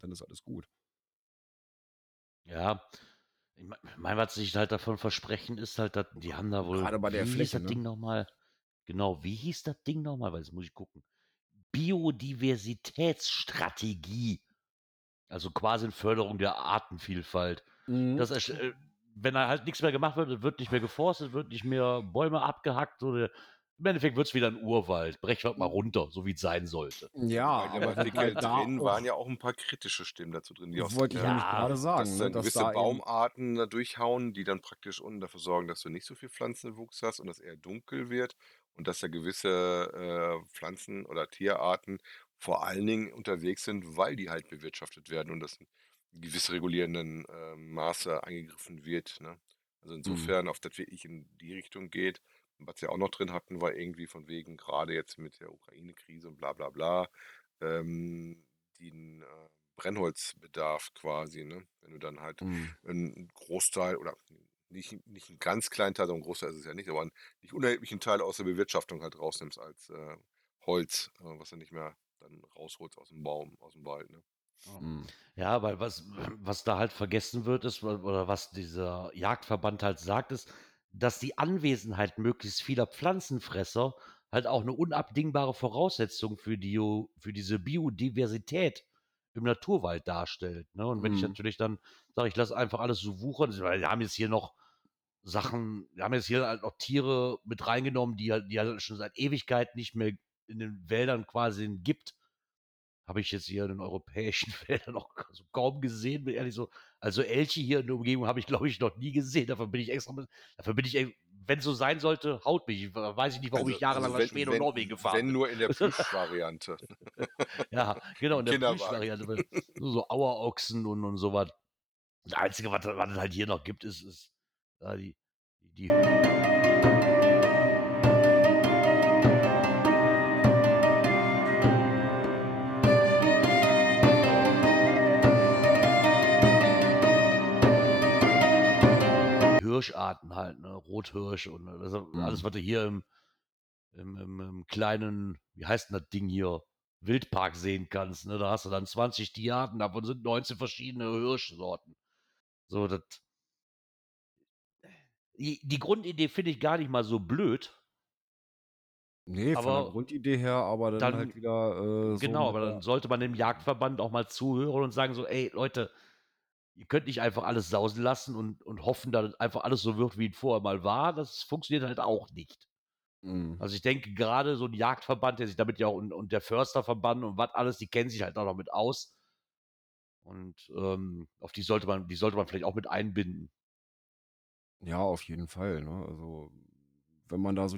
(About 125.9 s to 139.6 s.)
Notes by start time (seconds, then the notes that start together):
Already playing: C3 G3 D4 D5
126.03 D#4 D#5
126.24 F4 F5, frame drum
126.44 D#4 D#5, frame drum
126.64 F4
126.82 D#4 D#5, frame drum
127.02 D4 D5, frame drum
127.22 D4, frame drum
127.43 D#4 D#5, frame drum
127.83 frame drum
128.03 C3 G3 D4 D5, frame drum
128.23 D4, frame drum
128.44 D#4 D#5
128.64 F4 F5, frame drum
128.83 D#4 D#5, frame drum
129.02 D#4
129.22 D4 D5, frame drum
129.43 C4 C5, frame drum
129.64 D4
129.85 D#4 D#5, frame drum
130.05 frame drum
130.36 D#5
130.43 D4 D5, frame drum
130.64 D4, frame drum
130.83 D#4 D#5
131.04 F4 F5, frame drum
131.24 frame drum
131.45 D#5
131.62 C4 C5, frame drum
132.24 frame drum
132.83 C3 G3 D4 D5, frame drum
133.03 D5, frame drum
133.22 D#4 D#5
133.26 D#5
133.42 F4 F5, frame drum
133.62 D#4 D#5 F5, frame drum
133.70 D#5
134.02 D4 D5, frame drum
134.23 C4 C5, frame drum
134.29 A#4
134.38 C5
134.45 D4
134.63 D#4 D#5, frame drum
134.84 F5, frame drum
134.96 D#5
135.06 D5
135.14 D#5
135.22 D4 D5, frame drum
135.44 frame drum
135.63 D#4 D#5
135.69 D5
135.74 D#4 D#5
135.83 F4 F5, frame drum
136.03 D#4 D#5, frame drum
136.22 F4
136.42 D#4 D#5, frame drum
136.61 D4 D5, frame drum
136.81 D4 D5
137.02 D#4 D#5, frame drum
137.56 D#5
137.62 C3 G3 D4 D5 D#5, frame drum
137.68 D5
137.83 frame drum
138.02 D#4 D#5
138.21 F4 F5, frame drum
138.41 D#4 D#5, frame drum
138.63 D#5
138.81 D4 D5, frame drum
139.00 C4 C5, frame drum
139.41 D#4 D#5, frame drum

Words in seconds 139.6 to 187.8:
Hirscharten halt, ne? Rothirsche und das, alles, was du hier im, im, im, im kleinen, wie heißt denn das Ding hier, Wildpark sehen kannst. Ne? Da hast du dann 20 Tierarten, davon sind 19 verschiedene Hirschsorten. So, das. Die, die Grundidee finde ich gar nicht mal so blöd. Nee, von Aber der Grundidee her, aber dann, dann- halt wieder äh, so genau, mit aber dann sollte man dem Jagdverband auch mal zuhören und sagen so, ey, Leute, ihr könnt nicht einfach alles sausen lassen und, und hoffen, dass einfach alles so wird, wie es vorher mal war. Das funktioniert halt auch nicht. Mhm. Also ich denke, gerade so ein Jagdverband, der sich damit ja auch und, und der Försterverband und was alles, die kennen sich halt auch noch mit aus. Und ähm, auf die sollte man, die sollte man vielleicht auch mit einbinden. Ja, auf jeden Fall. Ne? Also, wenn man da so